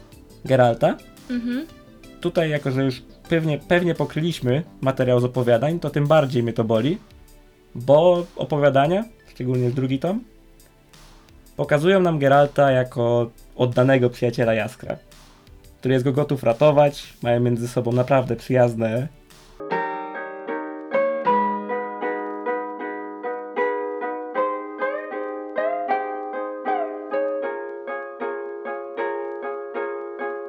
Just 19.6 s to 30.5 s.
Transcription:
Already playing: ukulele G#4 C#5
19.70 steel-string acoustic guitar G3, ukulele D#4 G4 A#4 C#5
20.15 ukulele D#4 G4 C#5
20.47 ukulele D#4 G4 A#4 C#5
20.91 steel-string acoustic guitar A#3, ukulele D#4 G4 C#5
21.25 steel-string acoustic guitar G#3, ukulele D#4 F#4 G#4 B4
21.69 ukulele D#4 F#4 B4
22.01 ukulele D#4 F#4 G#4 B4
22.46 ukulele D#4 F#4 B4
22.79 ukulele D#4 F#4 G#4 B4
23.23 ukulele D#4 F#4 B4
23.56 ukulele D#4 F#4 G#4 B4
24.01 ukulele D#4 F#4 B4
24.34 ukulele D#4 G4 G#4 C5
24.78 ukulele D#4 G#4 C5 D#5
25.11 ukulele D#4 G4 G#4 C5
25.56 ukulele D#4 G#4 C5 F5
25.88 ukulele D#4 G4 G#4 C5 G5
26.33 ukulele D#4 G#4 C5
26.65 ukulele D#4 G4 G#4 C5 D#5
27.11 ukulele D#4 G#4 C#5
27.42 ukulele F4 G#4 A#4 C#5
27.87 ukulele F4 G#4 C#5
28.20 ukulele F4 G#4 A#4 C#5
28.65 ukulele F4 G#4 C#5
28.97 ukulele F4 G#4 A#4 C#5
29.42 ukulele F4 G#4 C#5
29.74 ukulele F4 G#4 A#4 C#5
30.19 ukulele F4 G#4 C#5

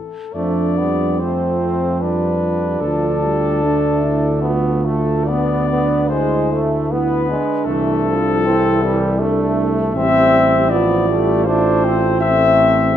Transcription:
Already playing: flugelhorn A4
0.34 tuba F2, trombone section F3, trombone A3, french horn section D4, flugelhorn D5
0.78 trombone section G3, trombone B3
1.20 trombone section A3, trombone C4, french horn section F4, flugelhorn C5
2.00 trombone section G3, trombone D4, flugelhorn B4
2.81 tuba D2, trombone section F3, french horn section F4, flugelhorn A4
3.23 trombone section G3
3.62 trombone section A3, french horn section D4
4.02 french horn section E4
4.42 trombone B3, french horn section F4
4.83 trombone A3, flugelhorn A4
5.25 trombone B3, french horn section D4, flugelhorn D5
5.29 trombone section B3
5.70 trombone B3, trombone section B3
6.09 trombone section G#3, trombone G#3, french horn section E4, flugelhorn C5
6.52 trombone section A3, trombone A3
6.89 trombone section B3, trombone B3, french horn section E4, flugelhorn B4
7.29 trombone G#3, french horn section D4
7.65 tuba C2, trombone section E3, trombone A3, flugelhorn A4
8.07 trombone section F3
8.43 trombone section E3, trombone C4, french horn section E4
8.82 trombone G3, french horn section E4
9.20 trombone A3, trombone section A3, french horn section D4
9.94 tuba A1, trombone section G3, french horn section C4, trombone C4, flugelhorn E5
10.70 trombone section F3, trombone B3, french horn section F4, flugelhorn D5
11.08 trombone section G3, trombone A3
11.44 trombone section A3, trombone D4, french horn section F4, flugelhorn C5
11.84 trombone C4
12.21 trombone section A3, french horn section C4, flugelhorn E5

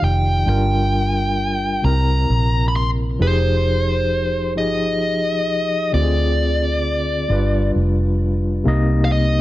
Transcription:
Already playing: tine electric piano D#3 D#4 F4 G4 D5
0.02 fingered electric bass F1, lead electric guitar G5
0.46 fingered electric bass G1, tine electric piano G3 D4 F4 A#4, lead electric guitar G5
1.82 fingered electric bass C2, tine electric piano C3 C4 E4 A#4, lead electric guitar A#5
2.30 fingered electric bass A#1
2.68 lead electric guitar B5
2.76 lead electric guitar C6
3.19 fingered electric bass F1, tine electric piano F3 D#4 G4 G#4, lead electric guitar C5
4.55 fingered electric bass G1, tine electric piano F3 D#4 G4 G#4, lead electric guitar D#5
5.48 fingered electric bass C2
5.92 fingered electric bass D2, tine electric piano D3 C4 F4 G4, lead electric guitar D5
6.02 tine electric piano G#4
7.29 fingered electric bass G1, tine electric piano G3 D4 F4 B4
7.76 fingered electric bass F1
8.64 fingered electric bass C2, tine electric piano C3 A#3 D#4 D#5
9.05 lead electric guitar F5
9.12 lead electric guitar D#5

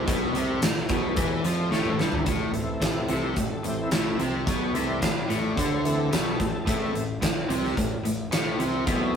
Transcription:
Already playing: tonewheel organ E4 A4 C5
0.07 fingered electric bass B1, overdriven electric guitar B2, kick, closed hi-hat
0.34 fingered electric bass C2, overdriven electric guitar C3, closed hi-hat
0.61 fingered electric bass A1, overdriven electric guitar A2, snare, closed hi-hat, tambourine
0.77 snare
0.89 fingered electric bass B1, overdriven electric guitar B2, kick, closed hi-hat
1.16 fingered electric bass E2, overdriven electric guitar E3, kick, closed hi-hat
1.43 fingered electric bass F2, overdriven electric guitar F3, closed hi-hat
1.70 fingered electric bass A1, overdriven electric guitar A2, snare
1.85 mid tom
1.98 fingered electric bass G1, overdriven electric guitar G2, snare
2.12 floor tom
2.26 fingered electric bass A1, overdriven electric guitar A2, kick, closed hi-hat
2.53 fingered electric bass A1, overdriven electric guitar A2, tonewheel organ E3 A3 C4, closed hi-hat
2.81 fingered electric bass A1, overdriven electric guitar A2, kick, snare, closed hi-hat, tambourine
3.08 fingered electric bass C2, overdriven electric guitar C3, closed hi-hat
3.13 tonewheel organ A4
3.28 tonewheel organ G4
3.36 fingered electric bass A1, overdriven electric guitar A2, kick, closed hi-hat
3.42 tonewheel organ E4
3.52 tonewheel organ A4
3.64 fingered electric bass A1, overdriven electric guitar A2, tonewheel organ E3 A3 C4 G4, closed hi-hat
3.82 tonewheel organ E4
3.91 fingered electric bass A1, overdriven electric guitar A2, tonewheel organ D#4 E4, snare, closed hi-hat, tambourine
4.19 fingered electric bass C2, overdriven electric guitar C3, closed hi-hat
4.47 fingered electric bass B1, overdriven electric guitar B2, kick, closed hi-hat
4.73 fingered electric bass C2, overdriven electric guitar C3, tonewheel organ E3 A3 C4 D5, closed hi-hat
4.89 tonewheel organ D5
5.02 fingered electric bass A1, overdriven electric guitar A2, kick, snare, closed hi-hat, tambourine
5.29 fingered electric bass A1, overdriven electric guitar A2, closed hi-hat
5.57 fingered electric bass D2, overdriven electric guitar D3, kick, closed hi-hat
5.72 tonewheel organ C5
5.85 tonewheel organ E3 A3 C4 A4, closed hi-hat
6.12 fingered electric bass B1, overdriven electric guitar B2, snare, closed hi-hat, tambourine
6.40 fingered electric bass A1, overdriven electric guitar A2, kick, closed hi-hat
6.67 fingered electric bass A1, overdriven electric guitar A2, tonewheel organ E3 A3 C4, kick, closed hi-hat
6.94 fingered electric bass A1, overdriven electric guitar A2, closed hi-hat
7.22 fingered electric bass A1, overdriven electric guitar A2, kick, snare, closed hi-hat, tambourine
7.49 fingered electric bass C2, overdriven electric guitar C3, closed hi-hat
7.65 snare
7.77 fingered electric bass A1, overdriven electric guitar A2, kick, closed hi-hat
8.03 fingered electric bass A1, overdriven electric guitar A2, closed hi-hat
8.32 fingered electric bass A1, overdriven electric guitar A2, snare, closed hi-hat, tambourine
8.59 fingered electric bass C2, overdriven electric guitar C3, closed hi-hat
8.87 fingered electric bass B1, overdriven electric guitar B2, tonewheel organ E3 A3 C4, kick, closed hi-hat

